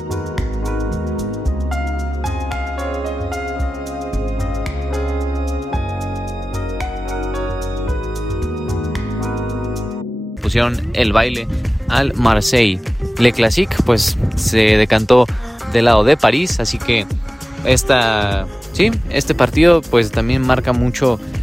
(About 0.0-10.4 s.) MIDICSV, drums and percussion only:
0, 0, Header, 1, 2, 480
1, 0, Start_track
1, 0, Key_signature, -5, "major"
1, 0, Tempo, 535714
1, 1301, Time_signature, 4, 2, 24, 8
1, 9290, End_track
2, 0, Start_track
2, 0, Title_t, "Drums"
2, 95, Note_on_c, 9, 45, 74
2, 101, Note_on_c, 9, 69, 79
2, 185, Note_off_c, 9, 45, 0
2, 190, Note_off_c, 9, 69, 0
2, 233, Note_on_c, 9, 69, 36
2, 323, Note_off_c, 9, 69, 0
2, 340, Note_on_c, 9, 26, 74
2, 341, Note_on_c, 9, 36, 126
2, 345, Note_on_c, 9, 69, 48
2, 429, Note_off_c, 9, 26, 0
2, 431, Note_off_c, 9, 36, 0
2, 435, Note_off_c, 9, 69, 0
2, 476, Note_on_c, 9, 69, 23
2, 566, Note_off_c, 9, 69, 0
2, 586, Note_on_c, 9, 69, 81
2, 676, Note_off_c, 9, 69, 0
2, 716, Note_on_c, 9, 69, 33
2, 806, Note_off_c, 9, 69, 0
2, 827, Note_on_c, 9, 69, 46
2, 916, Note_off_c, 9, 69, 0
2, 956, Note_on_c, 9, 69, 24
2, 1046, Note_off_c, 9, 69, 0
2, 1065, Note_on_c, 9, 69, 81
2, 1155, Note_off_c, 9, 69, 0
2, 1195, Note_on_c, 9, 69, 32
2, 1285, Note_off_c, 9, 69, 0
2, 1302, Note_on_c, 9, 36, 125
2, 1304, Note_on_c, 9, 69, 44
2, 1392, Note_off_c, 9, 36, 0
2, 1394, Note_off_c, 9, 69, 0
2, 1435, Note_on_c, 9, 69, 22
2, 1525, Note_off_c, 9, 69, 0
2, 1544, Note_on_c, 9, 69, 79
2, 1634, Note_off_c, 9, 69, 0
2, 1674, Note_on_c, 9, 69, 36
2, 1764, Note_off_c, 9, 69, 0
2, 1783, Note_on_c, 9, 69, 47
2, 1873, Note_off_c, 9, 69, 0
2, 1913, Note_on_c, 9, 69, 22
2, 2003, Note_off_c, 9, 69, 0
2, 2017, Note_on_c, 9, 45, 71
2, 2022, Note_on_c, 9, 69, 81
2, 2106, Note_off_c, 9, 45, 0
2, 2112, Note_off_c, 9, 69, 0
2, 2152, Note_on_c, 9, 69, 34
2, 2241, Note_off_c, 9, 69, 0
2, 2254, Note_on_c, 9, 26, 72
2, 2260, Note_on_c, 9, 69, 46
2, 2262, Note_on_c, 9, 36, 115
2, 2344, Note_off_c, 9, 26, 0
2, 2349, Note_off_c, 9, 69, 0
2, 2351, Note_off_c, 9, 36, 0
2, 2389, Note_on_c, 9, 69, 22
2, 2479, Note_off_c, 9, 69, 0
2, 2500, Note_on_c, 9, 69, 72
2, 2589, Note_off_c, 9, 69, 0
2, 2633, Note_on_c, 9, 69, 31
2, 2722, Note_off_c, 9, 69, 0
2, 2741, Note_on_c, 9, 69, 46
2, 2831, Note_off_c, 9, 69, 0
2, 2866, Note_on_c, 9, 45, 62
2, 2871, Note_on_c, 9, 69, 21
2, 2955, Note_off_c, 9, 45, 0
2, 2961, Note_off_c, 9, 69, 0
2, 2982, Note_on_c, 9, 69, 79
2, 3071, Note_off_c, 9, 69, 0
2, 3115, Note_on_c, 9, 69, 30
2, 3204, Note_off_c, 9, 69, 0
2, 3221, Note_on_c, 9, 36, 127
2, 3222, Note_on_c, 9, 69, 43
2, 3311, Note_off_c, 9, 36, 0
2, 3312, Note_off_c, 9, 69, 0
2, 3354, Note_on_c, 9, 69, 21
2, 3444, Note_off_c, 9, 69, 0
2, 3462, Note_on_c, 9, 69, 77
2, 3552, Note_off_c, 9, 69, 0
2, 3594, Note_on_c, 9, 69, 33
2, 3684, Note_off_c, 9, 69, 0
2, 3702, Note_on_c, 9, 69, 47
2, 3792, Note_off_c, 9, 69, 0
2, 3833, Note_on_c, 9, 69, 21
2, 3923, Note_off_c, 9, 69, 0
2, 3935, Note_on_c, 9, 45, 76
2, 3940, Note_on_c, 9, 69, 70
2, 4024, Note_off_c, 9, 45, 0
2, 4030, Note_off_c, 9, 69, 0
2, 4072, Note_on_c, 9, 69, 32
2, 4162, Note_off_c, 9, 69, 0
2, 4177, Note_on_c, 9, 26, 76
2, 4180, Note_on_c, 9, 36, 114
2, 4183, Note_on_c, 9, 69, 47
2, 4267, Note_off_c, 9, 26, 0
2, 4270, Note_off_c, 9, 36, 0
2, 4272, Note_off_c, 9, 69, 0
2, 4313, Note_on_c, 9, 69, 22
2, 4403, Note_off_c, 9, 69, 0
2, 4424, Note_on_c, 9, 69, 71
2, 4514, Note_off_c, 9, 69, 0
2, 4553, Note_on_c, 9, 69, 34
2, 4643, Note_off_c, 9, 69, 0
2, 4664, Note_on_c, 9, 69, 44
2, 4754, Note_off_c, 9, 69, 0
2, 4796, Note_on_c, 9, 69, 23
2, 4885, Note_off_c, 9, 69, 0
2, 4906, Note_on_c, 9, 69, 78
2, 4996, Note_off_c, 9, 69, 0
2, 5036, Note_on_c, 9, 69, 31
2, 5125, Note_off_c, 9, 69, 0
2, 5142, Note_on_c, 9, 36, 120
2, 5146, Note_on_c, 9, 69, 40
2, 5231, Note_off_c, 9, 36, 0
2, 5235, Note_off_c, 9, 69, 0
2, 5275, Note_on_c, 9, 69, 20
2, 5365, Note_off_c, 9, 69, 0
2, 5384, Note_on_c, 9, 69, 78
2, 5474, Note_off_c, 9, 69, 0
2, 5515, Note_on_c, 9, 69, 31
2, 5604, Note_off_c, 9, 69, 0
2, 5623, Note_on_c, 9, 69, 46
2, 5713, Note_off_c, 9, 69, 0
2, 5753, Note_on_c, 9, 69, 21
2, 5843, Note_off_c, 9, 69, 0
2, 5854, Note_on_c, 9, 45, 77
2, 5860, Note_on_c, 9, 69, 73
2, 5944, Note_off_c, 9, 45, 0
2, 5949, Note_off_c, 9, 69, 0
2, 5994, Note_on_c, 9, 69, 30
2, 6084, Note_off_c, 9, 69, 0
2, 6097, Note_on_c, 9, 26, 80
2, 6102, Note_on_c, 9, 36, 115
2, 6103, Note_on_c, 9, 69, 46
2, 6187, Note_off_c, 9, 26, 0
2, 6192, Note_off_c, 9, 36, 0
2, 6192, Note_off_c, 9, 69, 0
2, 6235, Note_on_c, 9, 69, 23
2, 6325, Note_off_c, 9, 69, 0
2, 6346, Note_on_c, 9, 69, 73
2, 6435, Note_off_c, 9, 69, 0
2, 6477, Note_on_c, 9, 69, 33
2, 6566, Note_off_c, 9, 69, 0
2, 6586, Note_on_c, 9, 69, 45
2, 6676, Note_off_c, 9, 69, 0
2, 6713, Note_on_c, 9, 45, 66
2, 6719, Note_on_c, 9, 69, 22
2, 6803, Note_off_c, 9, 45, 0
2, 6808, Note_off_c, 9, 69, 0
2, 6826, Note_on_c, 9, 69, 74
2, 6916, Note_off_c, 9, 69, 0
2, 6959, Note_on_c, 9, 69, 31
2, 7048, Note_off_c, 9, 69, 0
2, 7063, Note_on_c, 9, 36, 120
2, 7067, Note_on_c, 9, 69, 46
2, 7153, Note_off_c, 9, 36, 0
2, 7157, Note_off_c, 9, 69, 0
2, 7198, Note_on_c, 9, 69, 21
2, 7288, Note_off_c, 9, 69, 0
2, 7307, Note_on_c, 9, 69, 78
2, 7396, Note_off_c, 9, 69, 0
2, 7431, Note_on_c, 9, 45, 62
2, 7437, Note_on_c, 9, 69, 35
2, 7521, Note_off_c, 9, 45, 0
2, 7526, Note_off_c, 9, 69, 0
2, 7546, Note_on_c, 9, 69, 44
2, 7635, Note_off_c, 9, 69, 0
2, 7677, Note_on_c, 9, 69, 20
2, 7766, Note_off_c, 9, 69, 0
2, 7782, Note_on_c, 9, 45, 86
2, 7783, Note_on_c, 9, 36, 58
2, 7787, Note_on_c, 9, 69, 74
2, 7871, Note_off_c, 9, 45, 0
2, 7872, Note_off_c, 9, 36, 0
2, 7877, Note_off_c, 9, 69, 0
2, 7920, Note_on_c, 9, 69, 32
2, 8009, Note_off_c, 9, 69, 0
2, 8023, Note_on_c, 9, 26, 82
2, 8023, Note_on_c, 9, 36, 112
2, 8028, Note_on_c, 9, 69, 44
2, 8112, Note_off_c, 9, 26, 0
2, 8112, Note_off_c, 9, 36, 0
2, 8118, Note_off_c, 9, 69, 0
2, 8156, Note_on_c, 9, 69, 23
2, 8245, Note_off_c, 9, 69, 0
2, 8266, Note_on_c, 9, 69, 73
2, 8356, Note_off_c, 9, 69, 0
2, 8397, Note_on_c, 9, 69, 34
2, 8486, Note_off_c, 9, 69, 0
2, 8506, Note_on_c, 9, 69, 45
2, 8596, Note_off_c, 9, 69, 0
2, 8637, Note_on_c, 9, 69, 22
2, 8727, Note_off_c, 9, 69, 0
2, 8746, Note_on_c, 9, 69, 80
2, 8835, Note_off_c, 9, 69, 0
2, 8877, Note_on_c, 9, 69, 30
2, 8967, Note_off_c, 9, 69, 0
2, 9290, End_track
0, 0, End_of_file